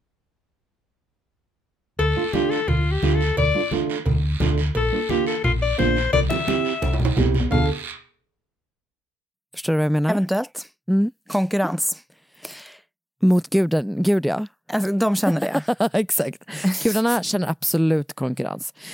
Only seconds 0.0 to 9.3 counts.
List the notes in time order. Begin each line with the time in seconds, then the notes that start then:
1.99 D2 A4, cowbell, high conga, long guiro
2.16 A3 D4 F4
2.33 A3 D4 F4 G4, high conga, short guiro
2.50 A4, short guiro
2.68 D2 F4, cowbell, high conga, low conga, long guiro
2.91 G4
3.02 D2 A3 D4 F4, high conga, short guiro
3.15 A4
3.21 short guiro
3.37 D2 D5, cowbell, high conga, low conga, long guiro
3.54 A3 D4 F4
3.71 A3 D4 F4, high conga, short guiro
3.90 short guiro
4.06 D2, cowbell, high conga, low conga, long guiro
4.40 D2 A3 D4 F4, high conga, low conga, short guiro
4.58 short guiro
4.75 A#1 A4, cowbell, high conga, long guiro
4.92 A#3 D4 F4
5.09 A#3 D4 F4 G4, high conga, short guiro
5.26 A4, short guiro
5.44 A#1 F4, cowbell, high conga, low conga, long guiro
5.62 D5
5.78 A#1 A#3 D4 F4 C5, high conga, low timbale, short guiro
5.96 short guiro
6.12 C2 D5, cowbell, high conga, long guiro
6.29 C4 E4 G4 E5, high conga
6.47 C4 E4 G4, high conga, short guiro
6.65 short guiro
6.82 C2, cowbell, low conga, high timbale, long guiro
6.94 high timbale
7.00 low conga
7.05 high timbale
7.17 C2 C4 E4 G4, low conga, low timbale, short guiro
7.34 low conga, short guiro
7.40 low timbale
7.51 D2 D4 F4 A4 F5, low conga, low timbale, long guiro